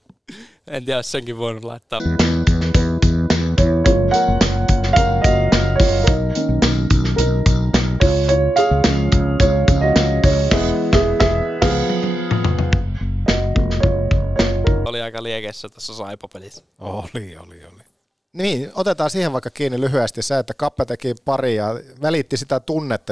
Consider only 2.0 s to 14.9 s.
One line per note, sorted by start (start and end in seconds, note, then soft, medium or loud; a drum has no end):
2.00 2.44 E3 soft
2.00 2.44 G#3 soft
2.00 2.44 B3 medium
2.00 2.72 E4 medium
2.00 2.73 B4 medium
2.05 2.17 E2 medium
2.19 2.42 E2 loud
2.19 snare loud
2.19 closed hi-hat medium
2.19 tambourine medium
2.47 2.70 E2 loud
2.47 kick medium
2.47 closed hi-hat medium
2.47 tambourine soft
2.61 snare soft
2.74 2.97 E2 loud
2.74 3.27 E4 medium
2.74 3.26 B4 medium
2.74 kick medium
2.74 closed hi-hat medium
2.74 tambourine soft
3.02 3.25 E2 medium
3.02 kick medium
3.02 closed hi-hat medium
3.02 tambourine soft
3.30 3.53 E2 medium
3.30 snare loud
3.30 closed hi-hat medium
3.30 tambourine medium
3.57 3.81 E2 loud
3.57 3.84 E4 medium
3.57 3.83 C#5 medium
3.57 kick medium
3.57 closed hi-hat medium
3.57 tambourine soft
3.84 4.09 F#1 medium
3.84 4.23 F3 medium
3.84 4.23 G#3 soft
3.84 4.23 A#3 medium
3.84 4.12 F4 medium
3.84 4.14 C#5 medium
3.84 kick loud
3.84 closed hi-hat medium
4.11 4.93 A#4 medium
4.11 4.92 F#5 loud
4.11 closed hi-hat medium
4.11 tambourine soft
4.28 4.39 F#1 medium
4.41 4.64 F#1 loud
4.41 snare loud
4.41 closed hi-hat medium
4.41 tambourine medium
4.68 4.92 F#1 loud
4.68 kick medium
4.68 closed hi-hat medium
4.83 snare soft
4.93 5.19 F#1 medium
4.93 5.22 F3 soft
4.93 5.22 G#3 soft
4.93 5.22 A#3 soft
4.93 5.24 F5 loud
4.93 kick medium
4.93 closed hi-hat medium
4.97 5.23 A#4 medium
4.97 tambourine soft
5.21 5.47 F#1 loud
5.21 5.80 D#5 medium
5.21 kick medium
5.21 closed hi-hat medium
5.26 5.77 F#4 medium
5.26 tambourine soft
5.52 5.75 F#1 loud
5.52 snare medium
5.52 closed hi-hat medium
5.52 tambourine medium
5.76 6.06 C#5 medium
5.76 open hi-hat medium
5.80 6.03 F#1 loud
5.80 6.06 F4 medium
5.80 kick medium
5.80 tambourine soft
6.04 6.30 B1 loud
6.04 7.13 A#4 medium
6.04 kick loud
6.04 closed hi-hat medium
6.09 7.15 D#4 medium
6.09 tambourine soft
6.35 7.14 D#3 medium
6.35 7.15 A#3 soft
6.35 7.15 C#4 medium
6.35 closed hi-hat medium
6.35 tambourine soft
6.49 6.60 B1 medium
6.62 6.85 B1 loud
6.62 snare loud
6.62 closed hi-hat medium
6.62 tambourine medium
6.90 7.13 B1 loud
6.90 kick medium
6.90 closed hi-hat medium
6.90 tambourine soft
7.04 snare soft
7.16 7.41 B1 loud
7.16 7.70 D#4 medium
7.16 7.69 A#4 medium
7.16 closed hi-hat medium
7.16 tambourine soft
7.46 7.69 B1 medium
7.46 kick medium
7.46 closed hi-hat medium
7.46 tambourine soft
7.73 7.96 B1 loud
7.73 snare medium
7.73 closed hi-hat medium
7.73 tambourine medium
8.00 8.47 C#2 loud
8.00 8.28 F4 medium
8.00 8.27 C#5 medium
8.00 kick medium
8.00 open hi-hat medium
8.00 tambourine soft
8.29 8.37 F4 medium
8.29 8.35 C#5 loud
8.29 closed hi-hat medium
8.56 9.37 G#4 medium
8.56 9.42 F5 medium
8.56 closed hi-hat medium
8.56 tambourine soft
8.71 8.82 C#2 medium
8.84 9.08 C#2 medium
8.84 9.64 F3 soft
8.84 9.64 G#3 soft
8.84 9.64 C#4 medium
8.84 snare loud
8.84 closed hi-hat medium
8.84 tambourine medium
9.12 9.35 C#2 loud
9.12 kick medium
9.12 closed hi-hat medium
9.40 9.63 C#2 loud
9.40 9.80 F4 medium
9.40 9.83 C#5 medium
9.40 kick medium
9.40 closed hi-hat medium
9.40 tambourine soft
9.68 9.91 C#2 medium
9.68 9.93 F3 medium
9.68 9.93 G#3 soft
9.68 9.93 C#4 medium
9.68 kick medium
9.68 closed hi-hat medium
9.68 tambourine soft
9.81 10.21 F#4 medium
9.81 10.24 D#5 medium
9.96 10.19 C#2 loud
9.96 snare medium
9.96 closed hi-hat medium
9.96 tambourine medium
10.23 10.46 C#2 loud
10.23 10.50 F4 medium
10.23 10.52 C#5 medium
10.23 kick medium
10.23 open hi-hat medium
10.23 tambourine soft
10.51 10.70 E1 medium
10.51 10.70 E3 medium
10.51 10.71 G#3 medium
10.51 10.71 B3 loud
10.51 10.71 G#4 medium
10.51 10.70 E5 medium
10.51 kick loud
10.51 snare loud
10.51 crash medium
10.93 11.12 E1 medium
10.93 11.13 G#4 medium
10.93 11.12 E5 medium
10.93 kick medium
10.93 snare medium
11.20 11.39 E1 loud
11.20 11.40 G#4 loud
11.20 11.39 E5 loud
11.20 kick medium
11.20 snare loud
11.61 11.81 C#2 medium
11.61 11.81 F3 medium
11.61 11.81 B3 medium
11.61 11.81 G#4 loud
11.61 11.80 F5 medium
11.61 kick loud
11.61 snare loud
11.61 crash medium
11.89 high tom medium
12.03 high tom medium
12.31 mid tom medium
12.44 floor tom loud
12.59 floor tom medium
12.72 12.95 F#1 medium
12.72 kick medium
13.01 13.23 F#1 medium
13.26 13.51 F#1 medium
13.26 13.80 F#4 medium
13.26 13.84 D#5 medium
13.26 snare medium
13.54 13.79 F1 medium
13.54 14.86 F3 soft
13.54 14.86 G#3 soft
13.54 14.86 A#3 soft
13.54 kick medium
13.70 snare soft
13.80 14.06 F#1 medium
13.80 14.35 F4 medium
13.80 14.34 C#5 medium
13.80 kick medium
14.11 14.34 F#1 medium
14.11 kick medium
14.36 14.62 F#1 medium
14.36 14.65 F4 medium
14.36 14.66 C#5 medium
14.36 snare medium
14.64 14.86 F#1 medium
14.64 14.86 D#4 soft
14.64 14.86 A#4 medium
14.64 kick medium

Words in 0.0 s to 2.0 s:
En tiedä, senkin voinut laittaa.